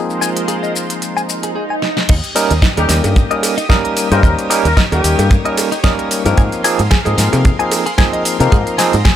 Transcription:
Already playing: F3 G#3 A#3 C4 D#4 F4 G#4 A#4 C5
0.10 shaker
0.21 G#5, shaker
0.37 closed hi-hat, shaker
0.48 G#4, closed hi-hat, shaker
0.63 D#5, shaker
0.76 shaker
0.90 closed hi-hat, shaker
1.02 closed hi-hat, swell, shaker
1.17 G#5, shaker
1.29 shaker
1.43 G#4, closed hi-hat, shaker
1.55 G#4
1.70 G#5
1.82 snare
1.97 snare
2.09 D#2 D#4 G4 D#5 D#6, kick, closed hi-hat, crash, shaker
2.24 closed hi-hat, shaker
2.35 G3 A#3 C#4 D#4 A#4 D#5, open hi-hat, ride, shaker
2.51 D#2, closed hi-hat, shaker
2.62 D#4, kick, snare, closed hi-hat, shaker
2.77 D#2 G3 A#3 C#4 D#4 G4 A#4, closed hi-hat, cowbell, shaker
2.89 D#2 G4, snare, open hi-hat, ride, shaker
3.04 G2, closed hi-hat, cowbell, shaker
3.16 kick, closed hi-hat, shaker
3.30 G3 A#3 C#4 D#4 A#4 D#5, closed hi-hat
3.43 open hi-hat, ride, cowbell, shaker
3.58 D#4, closed hi-hat, shaker
3.69 G3 A#3 C#4 D#4 A#4 D#5, kick, snare, closed hi-hat, shaker
3.84 A#4, closed hi-hat
3.97 open hi-hat, ride, shaker
4.11 G2 G3 A#3 C#4 D#4 A#4 C5, closed hi-hat, cowbell, shaker
4.23 D#2 D#4 A#4 C#5, kick, closed hi-hat, shaker
4.39 closed hi-hat, shaker
4.50 G3 A#3 C#4 D#4 A#4 D#5, open hi-hat, ride, shaker
4.65 D#2 A#4, closed hi-hat, shaker
4.77 D#4, kick, snare, closed hi-hat, shaker
4.91 D#2 G3 A#3 C#4 D#4 G4 A#4, closed hi-hat, cowbell, shaker
5.04 D#2, open hi-hat, ride, shaker
5.19 G2, closed hi-hat, cowbell, shaker
5.31 kick, closed hi-hat, shaker
5.45 G3 A#3 C#4 D#4 A#4 D#5, closed hi-hat
5.57 open hi-hat, ride, cowbell, shaker
5.72 D#4, closed hi-hat, shaker
5.84 G3 A#3 C#4 D#4 A#4 D#5, kick, snare, closed hi-hat, shaker
5.99 A#4, closed hi-hat
6.11 open hi-hat, ride, shaker
6.25 G2 F3 A#3 C4 D#4 A#4, closed hi-hat, cowbell, shaker
6.37 G#2 G#4 A#4 F5 C6, kick, closed hi-hat, shaker
6.52 closed hi-hat, shaker
6.64 F3 A#3 C4 D#4 G#4 G#5, open hi-hat, ride, shaker
6.79 G#2, closed hi-hat, shaker
6.91 G#4, kick, snare, closed hi-hat, shaker
7.05 G#2 F3 A#3 C4 D#4 G#4 D#5, closed hi-hat, cowbell, shaker
7.18 G#2, snare, open hi-hat, ride, shaker
7.33 C3, closed hi-hat, cowbell, shaker
7.45 kick, closed hi-hat, shaker
7.59 F3 A#3 C4 D#4 G#4 G#5, closed hi-hat
7.71 open hi-hat, ride, cowbell, shaker
7.86 G#4, closed hi-hat, shaker
7.98 F3 A#3 C4 D#4 G#4 G#5, kick, snare, closed hi-hat, shaker
8.13 D#5, closed hi-hat
8.25 open hi-hat, ride, shaker
8.40 C3 F3 A#3 C4 D#4 A#4, closed hi-hat, cowbell, shaker
8.52 G#2 G#4 D#5, kick, closed hi-hat, shaker
8.67 closed hi-hat, shaker
8.78 F3 A#3 C4 D#4 G#4 G#5, snare, open hi-hat, ride, shaker
8.93 G#2, closed hi-hat, shaker
9.05 G#4, kick, snare, closed hi-hat, shaker

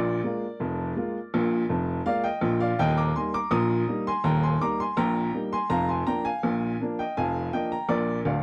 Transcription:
Already playing: A#1 A#2 A#4 D5
0.24 G#3 A#3 F4
0.60 F1 F2
0.97 G#3 A#3 F4
1.34 A#1 A#2
1.69 F1 F2
2.06 G#3 A#3 F4 D5 F5
2.24 D#5 G5
2.41 A#1 A#2
2.60 D5 F5
2.79 D#1 D#2 D#5 G5
2.98 A#5 D6
3.16 G3 A#3 D#4 G#5 C6
3.34 A#5 D6
3.51 A#1 A#2 A#5 D#6
3.88 G3 A#3 D#4
4.07 G#5 C6
4.24 D#1 D#2 G5 A#5
4.43 G#5 C6
4.61 G3 A#3 D#4 A#5 D6
4.80 G#5 C6
4.97 A#1 A#2 G5 A#5
5.34 G3 A#3 D#4
5.53 G#5 C6
5.69 F1 F2 F5 A#5
5.89 G#5 C6
6.07 F3 A#3 D4 G5 A#5
6.25 F5 G#5
6.43 A#1 A#2
6.80 F3 A#3 D4
6.99 D#5 G5
7.17 F1 F2 F5 G#5
7.53 F3 A#3 D4 D#5 G5
7.72 G5 A#5
7.89 A#1 A#2 A#4 D5
8.25 D1 D2 D5 F5

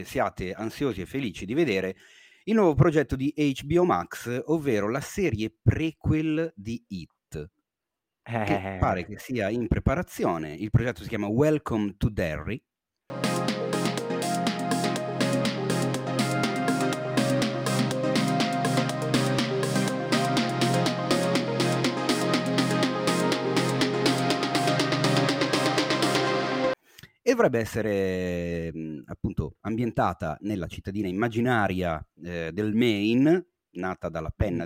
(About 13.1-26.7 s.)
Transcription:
Already playing: C3 F3 G#3 C4 D#4 G#4 C#5 D#5
13.12 C5
13.24 F3 C4 D#4 F4 G#4 C5 D#5, cross-stick, snare, open hi-hat
13.36 F4, closed hi-hat
13.48 kick, snare, closed hi-hat
13.61 A#4
13.73 F3 C4 D#4 F4 G#4 D#5, cross-stick, open hi-hat
13.85 F4, snare, closed hi-hat
13.97 F4 A#4, kick, closed hi-hat
14.10 F3 C4 D#4 G#4 D#5
14.22 F4 F5, open hi-hat
14.35 F4, closed hi-hat
14.47 F3 C4 D#4 G#4 D#5, kick, snare, closed hi-hat
14.59 C4, closed hi-hat
14.71 C4, cross-stick, open hi-hat
14.84 F3 C4 D#4 G#4 D#5, snare, closed hi-hat
14.96 C4 D#5, kick, closed hi-hat
15.08 G#4
15.20 F3 G#3 C4 D#4 G#4 C#5 D#5, cross-stick, snare, open hi-hat
15.33 C4, closed hi-hat
15.45 C4, kick, snare, closed hi-hat
15.58 G4
15.70 F3 C4 D#4 G#4 D#5, cross-stick, open hi-hat
15.82 C4, closed hi-hat
15.94 C4 C5, kick, closed hi-hat
16.07 F3 C4 D#4 F4 G#4 D#5
16.19 C4 F5, snare, open hi-hat
16.31 C4, closed hi-hat
16.43 D#3 G3 C4 D#4 G4 C5 D#5, kick, snare, closed hi-hat
16.56 C4, closed hi-hat
16.68 C4, cross-stick, open hi-hat
16.80 G3 C4 D#4 G4 C5 D#5, closed hi-hat
16.93 C4 D#5, kick, closed hi-hat
17.05 G4
17.17 G3 C4 D#4 G4 C#5 D#5, cross-stick, snare, open hi-hat
17.30 C4, closed hi-hat
17.42 C4, kick, snare, closed hi-hat
17.54 F4
17.66 G3 C4 D#4 C5 D#5, cross-stick, open hi-hat
17.79 C4, snare, closed hi-hat
17.91 C4 C5, kick, closed hi-hat
18.03 G3 C4 D#4 C5 D#5
18.15 C4 F5, snare, open hi-hat
18.28 C4, closed hi-hat
18.40 G3 C4 D#4 C5 D#5, kick, snare, closed hi-hat
18.53 C4, closed hi-hat
18.65 C4, cross-stick, open hi-hat
18.77 G3 C4 D#4 C5 D#5, snare, closed hi-hat
18.89 C4 D#5, kick, closed hi-hat
19.02 A#4, closed hi-hat
19.14 G3 C4 D#4 G4 C#5 D#5, cross-stick, snare, open hi-hat
19.26 C4, closed hi-hat
19.38 C4, kick, snare, closed hi-hat
19.51 G4
19.63 C4, cross-stick, open hi-hat
19.76 G3 C4 D#4 C5 G5, open hi-hat
19.88 C4 C5, kick, closed hi-hat
20.00 F4
20.12 G3 C4 D#4 C5 D#5 F5, snare, open hi-hat
20.25 C4, closed hi-hat
20.37 F3 G#3 C4 D#4 G#4 C5 D#5, kick, snare, closed hi-hat, riser
20.49 F4, closed hi-hat
20.61 F4, snare, open hi-hat
20.74 F3 C4 D#4 G#4 C5 D#5, closed hi-hat
20.86 F4 D#5, kick, snare, closed hi-hat
20.99 C5
21.11 F3 G#3 D#4 F4 G#4 C#5 D#5, snare, open hi-hat
21.23 F4, closed hi-hat
21.35 F4, kick, snare, closed hi-hat
21.48 A#4
21.60 F3 C4 D#4 F4 G#4 D#5, snare, open hi-hat
21.72 F4, closed hi-hat
21.84 F4 C5, kick, snare, closed hi-hat
21.97 F3 C4 D#4 G#4 D#5
22.09 F4 D#5, snare, open hi-hat
22.21 F4, closed hi-hat
22.34 F3 C4 D#4 G#4 D#5, kick, snare, closed hi-hat
22.46 C4, closed hi-hat
22.58 C4, snare, open hi-hat
22.71 F3 C4 D#4 G#4 D#5, closed hi-hat
22.83 C4 C5, kick, snare, closed hi-hat
22.95 G#4
23.07 F3 C4 D#4 G#4 A#4 D#5, snare, open hi-hat
23.20 C4, closed hi-hat
23.32 C4, kick, snare, closed hi-hat
23.45 G4
23.56 F3 C4 D#4 G#4 D#5, snare, open hi-hat
23.69 C4, closed hi-hat
23.81 C4 G#4, kick, snare, closed hi-hat
23.94 F3 C4 D#4 F4 G#4 D#5
24.06 C4 F5, snare, open hi-hat
24.18 C4, closed hi-hat
24.30 C3 D#3 G3 C4 D#4 G4 C5 D#5, kick, snare, closed hi-hat
24.43 G4, snare, closed hi-hat
24.55 G4, snare, open hi-hat
24.67 G3 C4 D#4 C5 D#5, snare, closed hi-hat
24.79 G4 D#5, kick, snare, closed hi-hat
24.92 D#5, snare
25.04 G3 D#4 G4 C#5 D#5, snare, open hi-hat
25.17 G4, snare, closed hi-hat
25.29 G4, kick, snare, closed hi-hat
25.41 C5, snare
25.53 G3 C4 D#4 G4 C5 D#5, snare, open hi-hat
25.66 G4, snare, closed hi-hat
25.78 G4 C5, kick, snare, closed hi-hat
25.90 G3 C4 D#4 C5 D#5, snare
26.02 G4 F5, snare, open hi-hat
26.15 G4, snare, closed hi-hat
26.27 C5
26.40 C4
26.52 C4
26.64 C5

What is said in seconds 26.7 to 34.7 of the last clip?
e dovrebbe essere mh, appunto ambientata nella cittadina immaginaria eh, del Maine, nata dalla penna